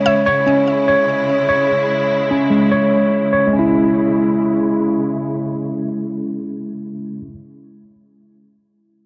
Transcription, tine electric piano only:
Already playing: G#3 C#4
0.06 C#5
0.26 C#5
0.46 C#4
0.88 C#5
1.49 C#5
2.31 C#4
2.50 G#3
2.72 C#5
3.33 C#5
3.47 G#3
3.53 C#4
3.59 E4

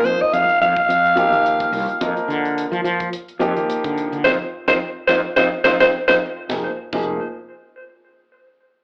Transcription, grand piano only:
Already playing: F3 A#3 D#4 F4
1.16 F3 A#3 D#4 G4
2.01 F3 A#3 A#4 D#5
3.39 F3 A#3 D#4 G4
4.25 C4 D#4 F4
4.68 C4 D#4 F4
5.09 C4 D#4 F4
5.37 C4 D#4 F4
5.65 C4 D#4 F4
5.81 C4 D#4 F4
6.08 C4 D#4 F4
6.49 F3 A#3 D#4 G#4
6.94 F3 A#3 D#4 G#4

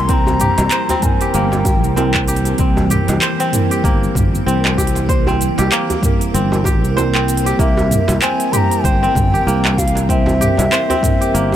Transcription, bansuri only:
Already playing: C6
0.09 A#5 C6
1.03 G#5
1.33 G5
7.59 E5
8.22 G#5
8.53 C6
8.57 A#5
8.85 G5
9.78 F5
10.10 E5

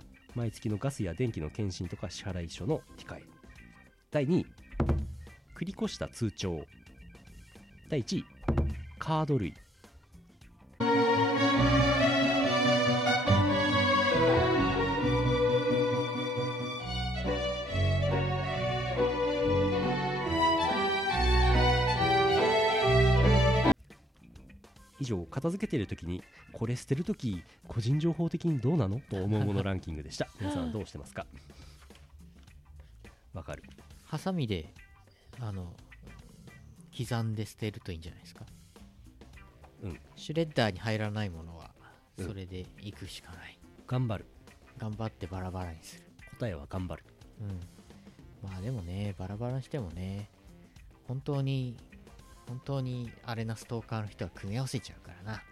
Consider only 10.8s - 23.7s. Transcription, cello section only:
10.94 A#2
11.15 A#2
11.36 A#2
11.57 B2
11.78 B2
12.00 B2
12.21 B2
12.43 B2
12.64 B2
12.86 B2
13.07 B2
13.28 G2
13.50 G2
13.71 G2
13.93 G2
14.14 E2
14.36 E2
14.57 F#2
14.80 F#2
15.02 B2
15.24 B2
15.47 B2
15.69 B2
15.91 B2
16.14 B2
16.36 B2
16.59 B2
17.69 C#4
18.11 F#4
18.97 D4
19.84 F#4
20.27 E4
20.69 G4
21.12 F#4
21.53 B4
21.96 G4
22.39 A4
22.82 G4
23.24 A4
23.66 G4

